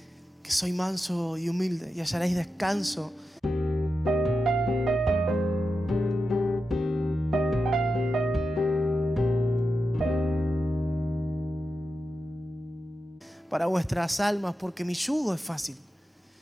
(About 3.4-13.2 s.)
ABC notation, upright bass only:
X:1
M:4/4
L:1/8
Q:1/4=147
K:Eb
V:1 name="Upright bass" clef=bass
E,,4 B,,,4 | F,,4 B,,,4 | E,,4 B,,,4 | E,,4 B,,,4 |
E,,8- | E,,8 |]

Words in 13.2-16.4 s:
para vuestras almas, porque mi yugo es fácil